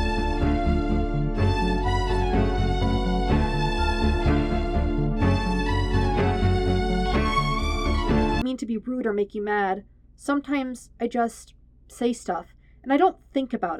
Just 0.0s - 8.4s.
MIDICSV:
0, 0, Header, 1, 12, 480
1, 0, Start_track
1, 0, Tempo, 480000
1, 1376, Time_signature, 4, 2, 24, 8
1, 8416, End_track
2, 0, Start_track
2, 0, Title_t, "Violin section"
2, 0, Program_c, 0, 48
2, 0, Note_on_c, 0, 81, 86
2, 411, Note_off_c, 0, 81, 0
2, 424, Note_on_c, 0, 77, 66
2, 1126, Note_off_c, 0, 77, 0
2, 1371, Note_on_c, 0, 81, 92
2, 1820, Note_off_c, 0, 81, 0
2, 1858, Note_on_c, 0, 83, 89
2, 2090, Note_on_c, 0, 81, 78
2, 2092, Note_off_c, 0, 83, 0
2, 2213, Note_off_c, 0, 81, 0
2, 2223, Note_on_c, 0, 80, 67
2, 2335, Note_on_c, 0, 78, 83
2, 2337, Note_off_c, 0, 80, 0
2, 3295, Note_on_c, 0, 81, 102
2, 3296, Note_off_c, 0, 78, 0
2, 4249, Note_on_c, 0, 77, 78
2, 4256, Note_off_c, 0, 81, 0
2, 4973, Note_off_c, 0, 77, 0
2, 5219, Note_on_c, 0, 81, 102
2, 5664, Note_off_c, 0, 81, 0
2, 5691, Note_on_c, 0, 83, 90
2, 5933, Note_on_c, 0, 81, 77
2, 5934, Note_off_c, 0, 83, 0
2, 6049, Note_on_c, 0, 80, 81
2, 6052, Note_off_c, 0, 81, 0
2, 6167, Note_on_c, 0, 78, 95
2, 6173, Note_off_c, 0, 80, 0
2, 7113, Note_off_c, 0, 78, 0
2, 7129, Note_on_c, 0, 85, 115
2, 7612, Note_on_c, 0, 86, 88
2, 7613, Note_off_c, 0, 85, 0
2, 7851, Note_on_c, 0, 85, 89
2, 7854, Note_off_c, 0, 86, 0
2, 7974, Note_off_c, 0, 85, 0
2, 7987, Note_on_c, 0, 83, 86
2, 8097, Note_on_c, 0, 81, 106
2, 8102, Note_off_c, 0, 83, 0
2, 8416, Note_off_c, 0, 81, 0
2, 8416, End_track
3, 0, Start_track
3, 0, Title_t, "Violin section"
3, 0, Program_c, 1, 48
3, 0, Note_on_c, 1, 81, 78
3, 400, Note_off_c, 1, 81, 0
3, 421, Note_on_c, 1, 77, 66
3, 1139, Note_off_c, 1, 77, 0
3, 1372, Note_on_c, 1, 81, 78
3, 1820, Note_off_c, 1, 81, 0
3, 1858, Note_on_c, 1, 83, 74
3, 2093, Note_off_c, 1, 83, 0
3, 2106, Note_on_c, 1, 81, 70
3, 2218, Note_on_c, 1, 80, 67
3, 2219, Note_off_c, 1, 81, 0
3, 2332, Note_on_c, 1, 78, 75
3, 2337, Note_off_c, 1, 80, 0
3, 3275, Note_off_c, 1, 78, 0
3, 3304, Note_on_c, 1, 81, 87
3, 4241, Note_off_c, 1, 81, 0
3, 4257, Note_on_c, 1, 77, 77
3, 4977, Note_off_c, 1, 77, 0
3, 5222, Note_on_c, 1, 81, 90
3, 5666, Note_off_c, 1, 81, 0
3, 5695, Note_on_c, 1, 83, 85
3, 5934, Note_on_c, 1, 81, 88
3, 5936, Note_off_c, 1, 83, 0
3, 6052, Note_on_c, 1, 80, 79
3, 6056, Note_off_c, 1, 81, 0
3, 6168, Note_on_c, 1, 78, 89
3, 6174, Note_off_c, 1, 80, 0
3, 7132, Note_off_c, 1, 78, 0
3, 7143, Note_on_c, 1, 85, 112
3, 7610, Note_off_c, 1, 85, 0
3, 7620, Note_on_c, 1, 86, 79
3, 7853, Note_off_c, 1, 86, 0
3, 7857, Note_on_c, 1, 85, 93
3, 7973, Note_on_c, 1, 83, 83
3, 7977, Note_off_c, 1, 85, 0
3, 8095, Note_off_c, 1, 83, 0
3, 8100, Note_on_c, 1, 81, 84
3, 8416, Note_off_c, 1, 81, 0
3, 8416, End_track
4, 0, Start_track
4, 0, Title_t, "Grand piano"
4, 0, Program_c, 2, 0
4, 0, Control_c, 2, 64, 127
4, 0, Note_on_c, 2, 74, 38
4, 1098, Note_off_c, 2, 74, 0
4, 1395, Control_c, 2, 64, 0
4, 1536, Control_c, 2, 64, 127
4, 1856, Note_on_c, 2, 78, 46
4, 2811, Note_on_c, 2, 71, 43
4, 2817, Note_on_c, 2, 83, 52
4, 3256, Note_off_c, 2, 78, 0
4, 3314, Control_c, 2, 64, 0
4, 3461, Control_c, 2, 64, 127
4, 3783, Note_on_c, 2, 89, 46
4, 4214, Note_off_c, 2, 71, 0
4, 4217, Note_off_c, 2, 83, 0
4, 5180, Note_off_c, 2, 89, 0
4, 5215, Note_on_c, 2, 85, 59
4, 5235, Control_c, 2, 64, 0
4, 5389, Control_c, 2, 64, 127
4, 6616, Note_off_c, 2, 85, 0
4, 7156, Control_c, 2, 64, 0
4, 7298, Control_c, 2, 64, 127
4, 8102, Note_on_c, 2, 69, 48
4, 8105, Note_on_c, 2, 81, 59
4, 8416, Note_off_c, 2, 69, 0
4, 8416, Note_off_c, 2, 81, 0
4, 8416, End_track
5, 0, Start_track
5, 0, Title_t, "Ambient pad"
5, 0, Program_c, 3, 92
5, 0, Note_on_c, 3, 57, 65
5, 0, Note_on_c, 3, 62, 72
5, 0, Note_on_c, 3, 69, 70
5, 0, Note_on_c, 3, 77, 60
5, 1374, Note_off_c, 3, 62, 0
5, 1376, Note_off_c, 3, 77, 0
5, 1377, Note_on_c, 3, 78, 74
5, 1381, Note_on_c, 3, 61, 70
5, 3250, Note_off_c, 3, 57, 0
5, 3252, Note_off_c, 3, 69, 0
5, 3297, Note_off_c, 3, 78, 0
5, 3299, Note_off_c, 3, 61, 0
5, 3312, Note_on_c, 3, 77, 69
5, 3313, Note_on_c, 3, 57, 68
5, 3314, Note_on_c, 3, 62, 67
5, 3316, Note_on_c, 3, 69, 67
5, 5224, Note_off_c, 3, 77, 0
5, 5225, Note_off_c, 3, 62, 0
5, 5231, Note_on_c, 3, 78, 72
5, 5233, Note_on_c, 3, 61, 75
5, 7137, Note_on_c, 3, 62, 76
5, 7139, Note_on_c, 3, 77, 74
5, 7144, Note_off_c, 3, 78, 0
5, 7145, Note_off_c, 3, 61, 0
5, 8416, Note_off_c, 3, 57, 0
5, 8416, Note_off_c, 3, 62, 0
5, 8416, Note_off_c, 3, 69, 0
5, 8416, Note_off_c, 3, 77, 0
5, 8416, End_track
6, 0, Start_track
6, 0, Title_t, "French horn section"
6, 0, Program_c, 4, 60
6, 0, Note_on_c, 4, 57, 58
6, 0, Note_on_c, 4, 65, 58
6, 1335, Note_off_c, 4, 57, 0
6, 1373, Note_off_c, 4, 65, 0
6, 1383, Note_on_c, 4, 57, 61
6, 1385, Note_on_c, 4, 66, 61
6, 3263, Note_off_c, 4, 66, 0
6, 3290, Note_on_c, 4, 65, 72
6, 5045, Note_off_c, 4, 57, 0
6, 5045, Note_off_c, 4, 65, 0
6, 5215, Note_on_c, 4, 57, 88
6, 5221, Note_on_c, 4, 66, 90
6, 7099, Note_off_c, 4, 66, 0
6, 7135, Note_on_c, 4, 65, 92
6, 8416, Note_off_c, 4, 57, 0
6, 8416, Note_off_c, 4, 65, 0
6, 8416, End_track
7, 0, Start_track
7, 0, Title_t, "Viola section"
7, 0, Program_c, 5, 48
7, 174, Note_on_c, 5, 57, 42
7, 174, Note_on_c, 5, 65, 51
7, 253, Note_off_c, 5, 57, 0
7, 254, Note_off_c, 5, 65, 0
7, 410, Note_on_c, 5, 57, 64
7, 411, Note_on_c, 5, 50, 61
7, 636, Note_off_c, 5, 57, 0
7, 637, Note_off_c, 5, 50, 0
7, 648, Note_on_c, 5, 57, 51
7, 648, Note_on_c, 5, 65, 42
7, 728, Note_off_c, 5, 57, 0
7, 728, Note_off_c, 5, 65, 0
7, 895, Note_on_c, 5, 62, 50
7, 897, Note_on_c, 5, 53, 50
7, 975, Note_off_c, 5, 62, 0
7, 977, Note_off_c, 5, 53, 0
7, 1371, Note_on_c, 5, 49, 70
7, 1373, Note_on_c, 5, 57, 62
7, 1597, Note_off_c, 5, 49, 0
7, 1598, Note_off_c, 5, 57, 0
7, 2090, Note_on_c, 5, 57, 46
7, 2090, Note_on_c, 5, 66, 54
7, 2170, Note_off_c, 5, 57, 0
7, 2170, Note_off_c, 5, 66, 0
7, 2333, Note_on_c, 5, 57, 74
7, 2336, Note_on_c, 5, 49, 71
7, 2558, Note_off_c, 5, 57, 0
7, 2560, Note_off_c, 5, 49, 0
7, 2569, Note_on_c, 5, 66, 52
7, 2570, Note_on_c, 5, 57, 51
7, 2649, Note_off_c, 5, 66, 0
7, 2650, Note_off_c, 5, 57, 0
7, 2820, Note_on_c, 5, 54, 49
7, 2822, Note_on_c, 5, 61, 50
7, 2900, Note_off_c, 5, 54, 0
7, 2902, Note_off_c, 5, 61, 0
7, 3298, Note_on_c, 5, 57, 73
7, 3299, Note_on_c, 5, 50, 72
7, 3521, Note_off_c, 5, 50, 0
7, 3521, Note_off_c, 5, 57, 0
7, 4023, Note_on_c, 5, 57, 62
7, 4024, Note_on_c, 5, 65, 71
7, 4103, Note_off_c, 5, 57, 0
7, 4104, Note_off_c, 5, 65, 0
7, 4264, Note_on_c, 5, 50, 81
7, 4266, Note_on_c, 5, 57, 81
7, 4484, Note_off_c, 5, 50, 0
7, 4485, Note_off_c, 5, 57, 0
7, 4497, Note_on_c, 5, 57, 67
7, 4498, Note_on_c, 5, 65, 58
7, 4577, Note_off_c, 5, 57, 0
7, 4578, Note_off_c, 5, 65, 0
7, 4737, Note_on_c, 5, 53, 67
7, 4738, Note_on_c, 5, 62, 65
7, 4817, Note_off_c, 5, 53, 0
7, 4818, Note_off_c, 5, 62, 0
7, 5218, Note_on_c, 5, 57, 73
7, 5221, Note_on_c, 5, 49, 87
7, 5441, Note_off_c, 5, 57, 0
7, 5442, Note_off_c, 5, 49, 0
7, 5938, Note_on_c, 5, 57, 64
7, 5938, Note_on_c, 5, 66, 69
7, 6018, Note_off_c, 5, 57, 0
7, 6018, Note_off_c, 5, 66, 0
7, 6172, Note_on_c, 5, 49, 89
7, 6174, Note_on_c, 5, 57, 93
7, 6397, Note_off_c, 5, 49, 0
7, 6399, Note_off_c, 5, 57, 0
7, 6417, Note_on_c, 5, 57, 55
7, 6417, Note_on_c, 5, 66, 62
7, 6497, Note_off_c, 5, 57, 0
7, 6497, Note_off_c, 5, 66, 0
7, 6661, Note_on_c, 5, 61, 66
7, 6663, Note_on_c, 5, 54, 73
7, 6741, Note_off_c, 5, 61, 0
7, 6743, Note_off_c, 5, 54, 0
7, 7136, Note_on_c, 5, 50, 82
7, 7137, Note_on_c, 5, 57, 96
7, 7359, Note_off_c, 5, 50, 0
7, 7360, Note_off_c, 5, 57, 0
7, 7849, Note_on_c, 5, 57, 64
7, 7850, Note_on_c, 5, 65, 60
7, 7929, Note_off_c, 5, 57, 0
7, 7930, Note_off_c, 5, 65, 0
7, 8083, Note_on_c, 5, 50, 80
7, 8086, Note_on_c, 5, 57, 76
7, 8311, Note_off_c, 5, 57, 0
7, 8312, Note_off_c, 5, 50, 0
7, 8323, Note_on_c, 5, 57, 58
7, 8325, Note_on_c, 5, 65, 60
7, 8403, Note_off_c, 5, 57, 0
7, 8405, Note_off_c, 5, 65, 0
7, 8416, End_track
8, 0, Start_track
8, 0, Title_t, "Synth arpeggio sound"
8, 0, Program_c, 6, 84
8, 177, Note_on_c, 6, 62, 56
8, 321, Note_off_c, 6, 62, 0
8, 416, Note_on_c, 6, 50, 78
8, 560, Note_off_c, 6, 50, 0
8, 656, Note_on_c, 6, 53, 63
8, 800, Note_off_c, 6, 53, 0
8, 897, Note_on_c, 6, 53, 62
8, 1041, Note_off_c, 6, 53, 0
8, 1379, Note_on_c, 6, 54, 92
8, 1522, Note_off_c, 6, 54, 0
8, 2096, Note_on_c, 6, 66, 59
8, 2240, Note_off_c, 6, 66, 0
8, 2333, Note_on_c, 6, 54, 82
8, 2478, Note_off_c, 6, 54, 0
8, 2575, Note_on_c, 6, 57, 65
8, 2719, Note_off_c, 6, 57, 0
8, 2810, Note_on_c, 6, 57, 67
8, 2956, Note_off_c, 6, 57, 0
8, 3295, Note_on_c, 6, 50, 90
8, 3440, Note_off_c, 6, 50, 0
8, 4014, Note_on_c, 6, 62, 61
8, 4158, Note_off_c, 6, 62, 0
8, 4259, Note_on_c, 6, 50, 80
8, 4402, Note_off_c, 6, 50, 0
8, 4504, Note_on_c, 6, 53, 61
8, 4646, Note_off_c, 6, 53, 0
8, 4745, Note_on_c, 6, 53, 62
8, 4887, Note_off_c, 6, 53, 0
8, 5228, Note_on_c, 6, 54, 90
8, 5368, Note_off_c, 6, 54, 0
8, 5946, Note_on_c, 6, 66, 65
8, 6087, Note_off_c, 6, 66, 0
8, 6182, Note_on_c, 6, 54, 81
8, 6325, Note_off_c, 6, 54, 0
8, 6419, Note_on_c, 6, 57, 71
8, 6562, Note_off_c, 6, 57, 0
8, 6661, Note_on_c, 6, 57, 62
8, 6804, Note_off_c, 6, 57, 0
8, 7135, Note_on_c, 6, 50, 99
8, 7279, Note_off_c, 6, 50, 0
8, 7856, Note_on_c, 6, 62, 72
8, 8000, Note_off_c, 6, 62, 0
8, 8094, Note_on_c, 6, 50, 74
8, 8239, Note_off_c, 6, 50, 0
8, 8338, Note_on_c, 6, 53, 62
8, 8416, Note_off_c, 6, 53, 0
8, 8416, End_track
9, 0, Start_track
9, 0, Title_t, "Analog synth bass"
9, 0, Program_c, 7, 38
9, 175, Note_on_c, 7, 38, 64
9, 320, Note_off_c, 7, 38, 0
9, 416, Note_on_c, 7, 38, 86
9, 560, Note_off_c, 7, 38, 0
9, 659, Note_on_c, 7, 38, 58
9, 802, Note_off_c, 7, 38, 0
9, 895, Note_on_c, 7, 38, 52
9, 1039, Note_off_c, 7, 38, 0
9, 1137, Note_on_c, 7, 50, 60
9, 1281, Note_off_c, 7, 50, 0
9, 1378, Note_on_c, 7, 42, 84
9, 1521, Note_off_c, 7, 42, 0
9, 1619, Note_on_c, 7, 54, 55
9, 1762, Note_off_c, 7, 54, 0
9, 1860, Note_on_c, 7, 42, 50
9, 2003, Note_off_c, 7, 42, 0
9, 2095, Note_on_c, 7, 42, 65
9, 2239, Note_off_c, 7, 42, 0
9, 2334, Note_on_c, 7, 42, 84
9, 2479, Note_off_c, 7, 42, 0
9, 2579, Note_on_c, 7, 42, 58
9, 2722, Note_off_c, 7, 42, 0
9, 2818, Note_on_c, 7, 42, 62
9, 2961, Note_off_c, 7, 42, 0
9, 3056, Note_on_c, 7, 54, 57
9, 3201, Note_off_c, 7, 54, 0
9, 3297, Note_on_c, 7, 38, 96
9, 3441, Note_off_c, 7, 38, 0
9, 3538, Note_on_c, 7, 50, 51
9, 3682, Note_off_c, 7, 50, 0
9, 3784, Note_on_c, 7, 38, 62
9, 3926, Note_off_c, 7, 38, 0
9, 4024, Note_on_c, 7, 38, 65
9, 4166, Note_off_c, 7, 38, 0
9, 4266, Note_on_c, 7, 38, 80
9, 4407, Note_off_c, 7, 38, 0
9, 4499, Note_on_c, 7, 38, 64
9, 4642, Note_off_c, 7, 38, 0
9, 4742, Note_on_c, 7, 38, 60
9, 4884, Note_off_c, 7, 38, 0
9, 4978, Note_on_c, 7, 50, 62
9, 5122, Note_off_c, 7, 50, 0
9, 5216, Note_on_c, 7, 42, 99
9, 5360, Note_off_c, 7, 42, 0
9, 5460, Note_on_c, 7, 54, 62
9, 5603, Note_off_c, 7, 54, 0
9, 5700, Note_on_c, 7, 42, 58
9, 5843, Note_off_c, 7, 42, 0
9, 5941, Note_on_c, 7, 42, 65
9, 6084, Note_off_c, 7, 42, 0
9, 6183, Note_on_c, 7, 42, 92
9, 6325, Note_off_c, 7, 42, 0
9, 6419, Note_on_c, 7, 42, 62
9, 6562, Note_off_c, 7, 42, 0
9, 6656, Note_on_c, 7, 42, 69
9, 6800, Note_off_c, 7, 42, 0
9, 6897, Note_on_c, 7, 54, 70
9, 7041, Note_off_c, 7, 54, 0
9, 7136, Note_on_c, 7, 38, 96
9, 7280, Note_off_c, 7, 38, 0
9, 7375, Note_on_c, 7, 50, 62
9, 7520, Note_off_c, 7, 50, 0
9, 7613, Note_on_c, 7, 38, 58
9, 7758, Note_off_c, 7, 38, 0
9, 7854, Note_on_c, 7, 38, 72
9, 7999, Note_off_c, 7, 38, 0
9, 8094, Note_on_c, 7, 38, 97
9, 8238, Note_off_c, 7, 38, 0
9, 8332, Note_on_c, 7, 38, 64
9, 8416, Note_off_c, 7, 38, 0
9, 8416, End_track
10, 0, Start_track
10, 0, Title_t, "Cello section"
10, 0, Program_c, 8, 48
10, 175, Note_on_c, 8, 38, 47
10, 255, Note_off_c, 8, 38, 0
10, 405, Note_on_c, 8, 38, 68
10, 485, Note_off_c, 8, 38, 0
10, 648, Note_on_c, 8, 38, 52
10, 728, Note_off_c, 8, 38, 0
10, 887, Note_on_c, 8, 38, 45
10, 967, Note_off_c, 8, 38, 0
10, 1369, Note_on_c, 8, 42, 74
10, 1449, Note_off_c, 8, 42, 0
10, 2094, Note_on_c, 8, 42, 56
10, 2174, Note_off_c, 8, 42, 0
10, 2336, Note_on_c, 8, 42, 79
10, 2416, Note_off_c, 8, 42, 0
10, 2582, Note_on_c, 8, 42, 59
10, 2662, Note_off_c, 8, 42, 0
10, 2816, Note_on_c, 8, 42, 52
10, 2896, Note_off_c, 8, 42, 0
10, 3297, Note_on_c, 8, 38, 79
10, 3377, Note_off_c, 8, 38, 0
10, 4016, Note_on_c, 8, 38, 61
10, 4096, Note_off_c, 8, 38, 0
10, 4250, Note_on_c, 8, 38, 79
10, 4330, Note_off_c, 8, 38, 0
10, 4496, Note_on_c, 8, 38, 60
10, 4576, Note_off_c, 8, 38, 0
10, 4737, Note_on_c, 8, 38, 62
10, 4817, Note_off_c, 8, 38, 0
10, 5216, Note_on_c, 8, 42, 88
10, 5296, Note_off_c, 8, 42, 0
10, 5934, Note_on_c, 8, 42, 68
10, 6014, Note_off_c, 8, 42, 0
10, 6180, Note_on_c, 8, 42, 92
10, 6260, Note_off_c, 8, 42, 0
10, 6420, Note_on_c, 8, 42, 63
10, 6500, Note_off_c, 8, 42, 0
10, 6657, Note_on_c, 8, 42, 64
10, 6737, Note_off_c, 8, 42, 0
10, 7133, Note_on_c, 8, 38, 87
10, 7213, Note_off_c, 8, 38, 0
10, 7860, Note_on_c, 8, 38, 66
10, 7940, Note_off_c, 8, 38, 0
10, 8097, Note_on_c, 8, 38, 90
10, 8177, Note_off_c, 8, 38, 0
10, 8342, Note_on_c, 8, 38, 65
10, 8416, Note_off_c, 8, 38, 0
10, 8416, End_track
11, 0, Start_track
11, 0, Title_t, "Double bass section"
11, 0, Program_c, 10, 48
11, 180, Note_on_c, 10, 38, 47
11, 260, Note_off_c, 10, 38, 0
11, 419, Note_on_c, 10, 38, 70
11, 499, Note_off_c, 10, 38, 0
11, 658, Note_on_c, 10, 38, 49
11, 737, Note_off_c, 10, 38, 0
11, 897, Note_on_c, 10, 38, 50
11, 977, Note_off_c, 10, 38, 0
11, 1378, Note_on_c, 10, 30, 67
11, 1458, Note_off_c, 10, 30, 0
11, 2099, Note_on_c, 10, 30, 55
11, 2179, Note_off_c, 10, 30, 0
11, 2334, Note_on_c, 10, 30, 72
11, 2414, Note_off_c, 10, 30, 0
11, 2584, Note_on_c, 10, 30, 54
11, 2664, Note_off_c, 10, 30, 0
11, 2819, Note_on_c, 10, 30, 54
11, 2899, Note_off_c, 10, 30, 0
11, 3297, Note_on_c, 10, 38, 69
11, 3377, Note_off_c, 10, 38, 0
11, 4025, Note_on_c, 10, 38, 53
11, 4105, Note_off_c, 10, 38, 0
11, 4261, Note_on_c, 10, 38, 83
11, 4341, Note_off_c, 10, 38, 0
11, 4503, Note_on_c, 10, 38, 61
11, 4583, Note_off_c, 10, 38, 0
11, 4743, Note_on_c, 10, 38, 61
11, 4823, Note_off_c, 10, 38, 0
11, 5221, Note_on_c, 10, 30, 81
11, 5301, Note_off_c, 10, 30, 0
11, 5940, Note_on_c, 10, 30, 61
11, 6020, Note_off_c, 10, 30, 0
11, 6176, Note_on_c, 10, 30, 83
11, 6256, Note_off_c, 10, 30, 0
11, 6417, Note_on_c, 10, 30, 63
11, 6497, Note_off_c, 10, 30, 0
11, 6663, Note_on_c, 10, 30, 64
11, 6743, Note_off_c, 10, 30, 0
11, 7136, Note_on_c, 10, 38, 89
11, 7216, Note_off_c, 10, 38, 0
11, 7856, Note_on_c, 10, 38, 61
11, 7936, Note_off_c, 10, 38, 0
11, 8097, Note_on_c, 10, 38, 89
11, 8177, Note_off_c, 10, 38, 0
11, 8338, Note_on_c, 10, 38, 58
11, 8416, Note_off_c, 10, 38, 0
11, 8416, End_track
12, 0, Start_track
12, 0, Title_t, "Sub bass"
12, 0, Program_c, 11, 38
12, 0, Note_on_c, 11, 26, 63
12, 1377, Note_on_c, 11, 30, 68
12, 1392, Note_off_c, 11, 26, 0
12, 3303, Note_on_c, 11, 26, 75
12, 3318, Note_off_c, 11, 30, 0
12, 5222, Note_on_c, 11, 30, 74
12, 5237, Note_off_c, 11, 26, 0
12, 7138, Note_on_c, 11, 26, 77
12, 7153, Note_off_c, 11, 30, 0
12, 8416, Note_off_c, 11, 26, 0
12, 8416, End_track
0, 0, End_of_file